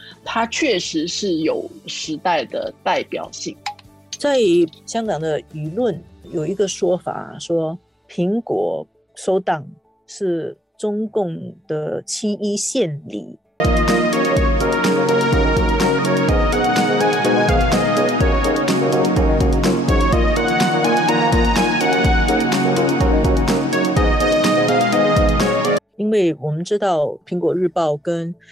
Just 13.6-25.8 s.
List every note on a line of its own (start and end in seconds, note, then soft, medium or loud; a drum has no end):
13.60 14.11 D#3 medium
13.60 14.11 F3 medium
13.60 16.25 A#3 medium
13.60 14.11 F4 medium
13.60 13.88 D#5 medium
13.65 13.74 A#2 medium
13.65 13.81 A#3 medium
13.65 13.81 D#4 medium
13.65 13.81 F4 medium
13.65 kick medium
13.65 closed hi-hat medium
13.77 closed hi-hat soft
13.88 13.98 A#2 medium
13.88 14.05 A#3 medium
13.88 14.05 D#4 medium
13.88 14.05 F4 medium
13.88 14.14 D#5 medium
13.88 snare loud
13.88 closed hi-hat medium
14.12 14.41 D#2 medium
14.12 16.27 C#3 medium
14.12 16.27 F#3 medium
14.12 14.51 C#4 medium
14.12 14.51 D#4 medium
14.12 20.09 D#4 medium
14.12 14.51 F#4 medium
14.12 14.36 C#5 medium
14.12 closed hi-hat medium
14.25 closed hi-hat soft
14.37 14.47 C#5 medium
14.37 kick loud
14.37 closed hi-hat medium
14.60 14.70 D#2 loud
14.60 14.77 C#4 medium
14.60 14.77 D#4 medium
14.60 14.77 F#4 medium
14.60 15.05 A#4 medium
14.60 closed hi-hat medium
14.72 closed hi-hat soft
14.84 15.01 C#4 medium
14.84 15.01 D#4 medium
14.84 15.01 G#4 medium
14.84 snare loud
14.84 closed hi-hat medium
14.97 15.06 D#2 medium
15.09 15.18 D#2 loud
15.09 15.25 C#4 medium
15.09 15.25 D#4 medium
15.09 15.25 F#4 medium
15.09 16.00 A#4 loud
15.09 closed hi-hat medium
15.21 closed hi-hat medium
15.33 15.42 D#2 loud
15.33 15.49 C#4 medium
15.33 15.49 D#4 medium
15.33 15.49 F#4 loud
15.33 kick medium
15.33 closed hi-hat medium
15.45 15.54 D#3 medium
15.57 15.66 D#2 medium
15.57 15.73 C#4 medium
15.57 15.73 D#4 medium
15.57 15.73 F#4 medium
15.57 kick medium
15.57 closed hi-hat medium
15.69 closed hi-hat soft
15.80 15.90 D#2 loud
15.80 15.97 C#4 medium
15.80 15.97 D#4 medium
15.80 15.97 F#4 medium
15.80 snare loud
15.80 closed hi-hat medium
15.99 16.06 D#5 medium
16.05 16.14 F#2 medium
16.05 16.21 C#4 medium
16.05 16.21 D#4 medium
16.05 16.21 F#4 medium
16.05 16.30 C#5 medium
16.05 closed hi-hat medium
16.17 closed hi-hat soft
16.29 16.38 G#2 loud
16.29 18.19 B2 medium
16.29 18.19 D#3 medium
16.29 18.19 G#3 medium
16.29 16.45 B3 medium
16.29 16.45 D#4 medium
16.29 16.45 G#4 loud
16.29 16.54 D#5 loud
16.29 kick loud
16.29 closed hi-hat medium
16.52 16.62 G#2 medium
16.52 16.69 B3 medium
16.52 16.69 D#4 medium
16.52 16.69 G#4 medium
16.52 17.02 F#5 loud
16.52 closed hi-hat medium
16.64 closed hi-hat soft
16.76 16.93 B3 medium
16.76 16.93 D#4 medium
16.76 16.93 G#4 medium
16.76 snare loud
16.76 closed hi-hat medium
16.89 16.98 G#2 loud
17.01 17.10 G#2 medium
17.01 17.17 B3 medium
17.01 17.17 D#4 medium
17.01 17.17 G#4 medium
17.01 17.24 G#5 loud
17.01 closed hi-hat medium
17.13 closed hi-hat soft
17.25 17.34 G#2 medium
17.25 17.41 B3 medium
17.25 17.41 D#4 medium
17.25 17.41 F#4 loud
17.25 17.50 G#5 loud
17.25 closed hi-hat medium
17.37 17.46 G#3 medium
17.49 17.58 G#2 medium
17.49 17.65 B3 medium
17.49 17.65 D#4 medium
17.49 17.65 G#4 medium
17.49 17.74 F5 loud
17.49 kick medium
17.49 closed hi-hat medium
17.61 closed hi-hat soft
17.72 17.82 G#2 medium
17.72 17.89 B3 medium
17.72 17.89 D#4 medium
17.72 17.89 G#4 medium
17.72 18.20 D#5 loud
17.72 snare loud
17.72 closed hi-hat medium
17.97 18.06 C#2 medium
17.97 18.13 B3 medium
17.97 18.13 D#4 medium
17.97 18.13 G#4 medium
17.97 closed hi-hat medium
18.09 closed hi-hat soft
18.21 18.30 D#2 medium
18.21 20.11 C#3 medium
18.21 20.11 F#3 medium
18.21 20.11 A#3 medium
18.21 18.37 C#4 medium
18.21 18.37 D#4 medium
18.21 18.37 F#4 loud
18.21 18.65 C#5 medium
18.21 kick loud
18.21 closed hi-hat medium
18.44 18.54 D#2 loud
18.44 18.61 C#4 medium
18.44 18.61 D#4 medium
18.44 18.61 G#4 medium
18.44 closed hi-hat medium
18.56 closed hi-hat soft
18.68 18.85 C#4 medium
18.68 18.85 D#4 medium
18.68 18.85 F#4 medium
18.68 snare loud
18.68 closed hi-hat medium
18.81 18.90 D#2 medium
18.92 19.02 D#2 medium
18.92 19.09 C#4 medium
18.92 19.09 D#4 medium
18.92 19.09 F#4 loud
18.92 closed hi-hat medium
19.05 closed hi-hat medium
19.16 19.26 D#2 loud
19.16 19.33 C#4 loud
19.16 19.33 D#4 loud
19.16 19.33 F#4 loud
19.16 kick medium
19.16 closed hi-hat medium
19.28 19.38 D#3 medium
19.40 19.50 D#2 medium
19.40 19.57 C#4 medium
19.40 19.57 D#4 medium
19.40 19.57 F#4 loud
19.40 kick loud
19.40 closed hi-hat medium
19.53 closed hi-hat soft
19.64 19.74 D#2 medium
19.64 19.81 C#4 medium
19.64 19.81 D#4 medium
19.64 19.81 F4 medium
19.64 snare loud
19.64 closed hi-hat medium
19.88 19.98 G#2 medium
19.88 20.05 C#4 medium
19.88 20.05 D#4 medium
19.88 20.05 F#4 medium
19.88 20.14 C#5 medium
19.88 kick medium
19.88 closed hi-hat medium
20.01 closed hi-hat soft
20.12 20.22 A#2 loud
20.12 21.79 D#3 medium
20.12 21.79 F3 medium
20.12 20.29 A#3 medium
20.12 23.93 A#3 medium
20.12 20.29 D#4 medium
20.12 21.79 D#4 medium
20.12 20.29 F4 loud
20.12 20.38 D#5 medium
20.12 kick loud
20.12 closed hi-hat medium
20.36 20.46 A#2 loud
20.36 20.53 A#3 medium
20.36 20.53 D#4 medium
20.36 20.53 F4 medium
20.36 20.84 F#5 loud
20.36 closed hi-hat medium
20.48 closed hi-hat medium
20.60 20.77 A#3 medium
20.60 20.77 D#4 medium
20.60 20.77 F4 medium
20.60 snare loud
20.60 closed hi-hat medium
20.73 20.82 A#2 medium
20.84 20.94 A#2 loud
20.84 21.01 A#3 medium
20.84 21.01 D#4 medium
20.84 21.01 F4 medium
20.84 21.10 G#5 loud
20.84 closed hi-hat medium
20.97 closed hi-hat medium
21.08 21.18 A#2 loud
21.08 21.25 A#3 medium
21.08 21.25 D#4 medium
21.08 21.25 F4 loud
21.08 21.32 A#5 loud
21.08 closed hi-hat medium
21.21 21.30 A#3 loud
21.32 21.42 A#2 medium
21.32 21.49 A#3 medium
21.32 21.49 D#4 medium
21.32 21.49 F4 medium
21.32 21.58 A#5 loud
21.32 kick medium
21.32 closed hi-hat medium
21.45 closed hi-hat soft
21.56 21.66 A#2 medium
21.56 21.73 A#3 medium
21.56 21.73 D#4 medium
21.56 21.73 F4 medium
21.56 21.82 G#5 loud
21.56 snare loud
21.56 closed hi-hat medium
21.81 22.09 D#2 medium
21.81 23.94 C#3 medium
21.81 23.94 F#3 medium
21.81 22.19 C#4 medium
21.81 22.19 D#4 medium
21.81 25.79 D#4 medium
21.81 22.19 F#4 medium
21.81 22.77 F#5 loud
21.81 closed hi-hat medium
21.93 closed hi-hat soft
22.05 kick loud
22.05 closed hi-hat medium
22.28 22.38 D#2 loud
22.28 22.45 C#4 medium
22.28 22.45 D#4 medium
22.28 22.45 G#4 medium
22.28 closed hi-hat medium
22.40 closed hi-hat soft
22.52 22.69 C#4 medium
22.52 22.69 D#4 medium
22.52 22.69 F#4 loud
22.52 snare loud
22.52 closed hi-hat medium
22.65 22.74 D#2 medium
22.76 22.86 D#2 loud
22.76 22.93 C#4 medium
22.76 22.93 D#4 medium
22.76 22.93 F4 medium
22.76 closed hi-hat medium
22.89 closed hi-hat medium
23.00 23.10 D#2 loud
23.00 23.17 C#4 loud
23.00 23.17 D#4 loud
23.00 23.17 F#4 loud
23.00 kick medium
23.00 closed hi-hat medium
23.13 23.22 D#3 medium
23.24 23.34 D#2 medium
23.24 23.41 C#4 medium
23.24 23.41 D#4 medium
23.24 23.41 F#4 loud
23.24 kick medium
23.24 closed hi-hat medium
23.37 closed hi-hat soft
23.48 23.58 D#2 loud
23.48 23.65 C#4 medium
23.48 23.65 D#4 medium
23.48 23.65 F#4 loud
23.48 snare loud
23.48 closed hi-hat medium
23.73 23.82 F#2 medium
23.73 23.89 C#4 medium
23.73 23.89 D#4 medium
23.73 23.89 F#4 medium
23.73 23.83 C#5 medium
23.73 closed hi-hat medium
23.85 closed hi-hat soft
23.96 24.06 G#2 loud
23.96 25.79 B2 medium
23.96 25.79 D#3 medium
23.96 25.79 G#3 medium
23.96 24.13 B3 medium
23.96 24.13 D#4 medium
23.96 24.13 G#4 loud
23.96 24.19 D#5 loud
23.96 kick loud
23.96 closed hi-hat medium
24.20 24.30 G#2 loud
24.20 24.37 B3 medium
24.20 24.37 D#4 medium
24.20 24.37 G#4 medium
24.20 24.65 D#5 loud
24.20 closed hi-hat medium
24.32 closed hi-hat soft
24.44 24.61 B3 medium
24.44 24.61 D#4 medium
24.44 24.61 G#4 medium
24.44 snare loud
24.44 closed hi-hat medium
24.56 24.66 G#2 medium
24.68 24.78 G#2 loud
24.68 24.85 B3 medium
24.68 24.85 D#4 medium
24.68 24.85 G#4 medium
24.68 24.91 F5 loud
24.68 closed hi-hat medium
24.81 closed hi-hat medium
24.92 25.02 G#2 loud
24.92 25.09 B3 medium
24.92 25.09 D#4 medium
24.92 25.09 G#4 loud
24.92 25.37 D#5 loud
24.92 closed hi-hat medium
25.04 25.14 G#3 medium
25.16 25.26 G#2 medium
25.16 25.33 B3 medium
25.16 25.33 D#4 medium
25.16 25.33 G#4 medium
25.16 kick loud
25.16 closed hi-hat medium
25.29 closed hi-hat soft
25.40 25.50 G#2 medium
25.40 25.57 B3 medium
25.40 25.57 D#4 medium
25.40 25.57 G#4 medium
25.40 25.66 C#5 medium
25.40 snare loud
25.40 closed hi-hat medium
25.64 25.74 G#2 medium
25.64 25.79 B3 medium
25.64 25.79 D#4 medium
25.64 25.79 G#4 medium
25.64 25.79 D5 loud
25.64 closed hi-hat medium